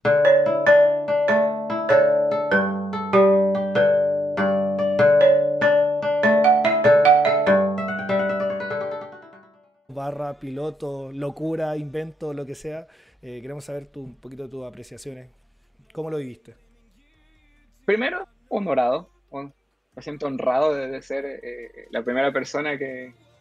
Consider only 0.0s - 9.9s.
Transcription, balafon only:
\new Staff \with { instrumentName = "Balafon" } { \time 12/8 \key d \major \tempo 4. = 97 r8 cis''4 d''4 r8 d''4. cis''4. | b'4. g'4. b'4 r2 | r8 cis''4 d''4. d''8 fis''8 e''8 d''8 fis''8 e''8 | d''1~ d''4 r4 | }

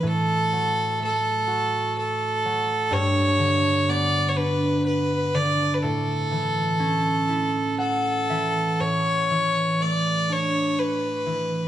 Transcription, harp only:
<<
  \new Staff \with { instrumentName = "Harp" } { \time 3/4 \key a \mixolydian \tempo 4 = 62 r2. | r2. | r2 fis''8 e''8 | r2. | }
  \new Staff \with { instrumentName = "Harp" } { \clef bass \time 3/4 \key a \mixolydian a,8 fis8 a8 fis'4 fis8 | g,8 d8 b8 d'4 d8 | a,8 e8 cis'8 e'4 e8 | a,8 e8 a8 d'4 e8 | }
>>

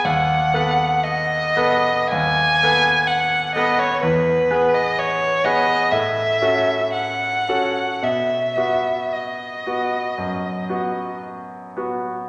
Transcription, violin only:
\new Staff \with { instrumentName = "Violin" } { \time 4/4 \key b \mixolydian \tempo 4 = 58 fis''4 dis''4 gis''4 fis''8 dis''16 cis''16 | b'8. dis''16 cis''8 dis''8 e''4 fis''4 | e''4 dis''2 r4 | }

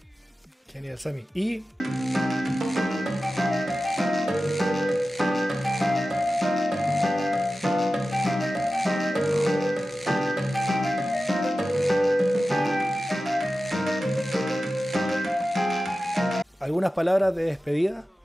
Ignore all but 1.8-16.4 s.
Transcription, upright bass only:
\new Staff \with { instrumentName = "Upright bass" } { \clef bass \time 4/4 \key c \minor \tempo 4 = 197 c,2 g,4 g,4 | c,2 ees,4 ees,4 | g,,2 b,,4 b,,4 | c,2 ees,4 ees,4 |
g,,2 b,,4 b,,4 | c,2 ees,4 ees,4 | g,,2 b,,4 b,,4 | c,2 ees,4 ees,4 |
g,,2 b,,4 b,,4 | c,16 r16 c,4. c,4 g,4 | c,16 r16 c,4. c,4 g,4 | f,16 r16 f,4. f,4 c,4 | }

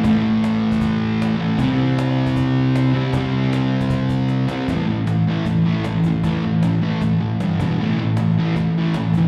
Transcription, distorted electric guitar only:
\new Staff \with { instrumentName = "Distorted electric guitar" } { \clef bass \time 4/4 \key a \minor \tempo 4 = 155 <a, e a>2.~ <a, e a>8 <a, e a>8 | <c g c'>2.~ <c g c'>8 <c g c'>8 | <c g c'>2.~ <c g c'>8 <c g c'>8 | <a, e a>8 <a, e>8 <a, e>8 <a, e a>8 <a, e>8 <a, e a>8 <a, e>8 <a, e>8 |
<a, e a>8 <a, e>8 <a, e>8 <a, e a>8 <a, e>8 <a, e>8 <g, d g>8 <e, b, e>8 | <a, e a>8 <a, e>8 <a, e>8 <a, e a>8 <a, e>8 <a, e a>8 <a, e>8 <a, e>8 | }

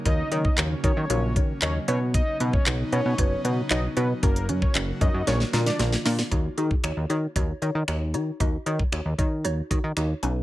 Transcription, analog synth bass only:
\new Staff \with { instrumentName = "Analog synth bass" } { \clef bass \time 4/4 \key ees \minor \tempo 4 = 115 ees,8 ees8 ees,8 ees16 ees16 bes,,8 ees8 ees,8 b,8~ | b,8 b,8 b,,8 b,16 b,16 fis,,8 b,8 b,,8 b,8 | ges,,8 ges,8 ges,,8 ges,16 ges,16 bes,,8 bes,8 bes,,8 bes,8 | ees,8 ees8 ees,16 ees,16 ees8 ees,8 ees16 ees16 ees,8 ees8 |
ees,8 ees8 ees,16 ees,16 ees8 ees,8 ees16 ees16 ees,8 b,,8 | }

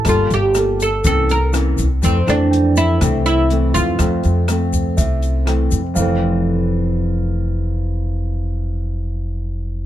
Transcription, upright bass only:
\new Staff \with { instrumentName = "Upright bass" } { \clef bass \time 4/4 \key f \major \tempo 4 = 122 g,,8 g,,4. c,4. c,8 | f,8 f,4. c,4. f,8 | f,8 f,4. c,4. f,8 | f,,1~ |
f,,1 | }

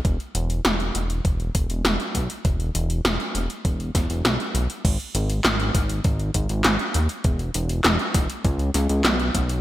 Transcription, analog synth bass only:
\new Staff \with { instrumentName = "Analog synth bass" } { \clef bass \time 4/4 \key e \lydian \tempo 4 = 100 e,,16 r16 e,,8 e,,8 e,,8 e,,8 e,,16 e,,16 e,,16 r16 b,,16 r16 | e,,8 e,,8 e,,16 r16 e,,16 r16 e,,8 e,,16 e,,16 b,,16 r16 b,,16 r16 | gis,,16 r16 gis,,8 gis,,8 gis,,8 gis,,8 gis,,16 gis,,16 gis,,16 r16 dis,16 r16 | e,,8 e,,8 e,,16 r16 e,,16 r16 cis,8 cis,16 cis,16 b,,8 b,,8 | }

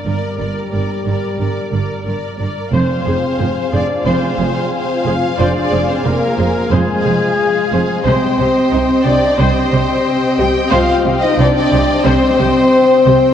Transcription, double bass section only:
\new Staff \with { instrumentName = "Double bass section" } { \clef bass \time 4/4 \key f \dorian \tempo 4 = 90 g,,8 g,,8 g,,8 g,,8 g,,8 g,,8 g,,8 g,,8 | f,,8 f,,8 f,,8 f,,8 f,,8 f,,8 r8 f,,8 | f,,8 f,,8 f,,8 f,,8 f,,8 f,,8 r8 f,,8 | c,8 c,8 c,8 c,8 c,8 c,8 r8 c,8 |
c,8 c,8 c,8 c,8 c,8 c,8 r8 c,8 | }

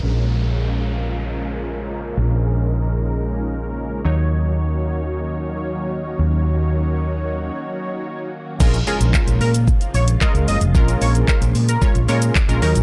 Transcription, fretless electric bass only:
\new Staff \with { instrumentName = "Fretless electric bass" } { \clef bass \time 4/4 \key bes \minor \tempo 4 = 112 bes,,1 | bes,,2.~ bes,,8 ees,8~ | ees,2.~ ees,8 ees,8~ | ees,2 r2 |
bes,,8 r16 bes,,16 r16 bes,,16 bes,8. r16 bes,,8 r16 des,16 ges,,16 f,,16 | bes,,8 bes,,8 r16 bes,,16 bes,8 r16 bes,,16 bes,8 r16 bes,,16 ees,16 bes,,16 | }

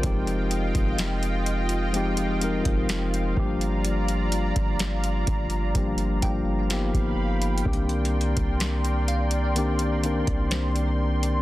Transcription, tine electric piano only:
\new Staff \with { instrumentName = "Tine electric piano" } { \time 4/4 \key c \minor \tempo 4 = 63 << { bes'16 r2. r8. | r1 | r1 | } \\ { <f aes c' ees' g'>4.~ <f aes c' ees' g'>16 r16 <f aes c' ees' g'>8 <f aes c' ees' bes'>4 <f g bes d' g'>8~ | <f g bes d' g'>4~ <f g bes d' g'>16 r8. <f g bes d' g'>8 <f g bes d' g'>8 <f ais b dis' g'>4 | <d ees bes c' d' g'>4.~ <d ees bes c' d' g'>16 r16 <ees bes c' d' g'>8 <ees bes c' d' bes'>4. | } >> }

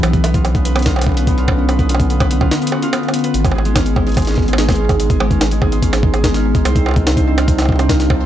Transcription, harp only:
\new Staff \with { instrumentName = "Harp" } { \time 4/4 \key gis \dorian \tempo 4 = 145 b16 b'16 b16 eis'16 r16 b16 b'16 b16 eis'16 r16 b16 b'16 b16 eis'16 r16 b16 | b'16 b16 eis'16 r16 b16 b'16 b16 eis'16 r16 b16 fis'16 eis'16 b16 r16 b16 b'16 | r16 gis16 gis'16 gis16 cis'16 r16 gis16 gis'16 gis16 cis'16 r16 gis16 gis'16 gis16 cis'16 r16 | gis16 gis'16 gis16 cis'16 r16 gis16 gis'16 gis16 cis'16 r16 gis16 gis'16 gis16 cis'16 r16 gis16 |
c''16 c'16 eis'16 r16 c'16 c''16 c'16 eis'16 r16 c'16 c''16 c'16 eis'16 r16 c'16 c''16 | }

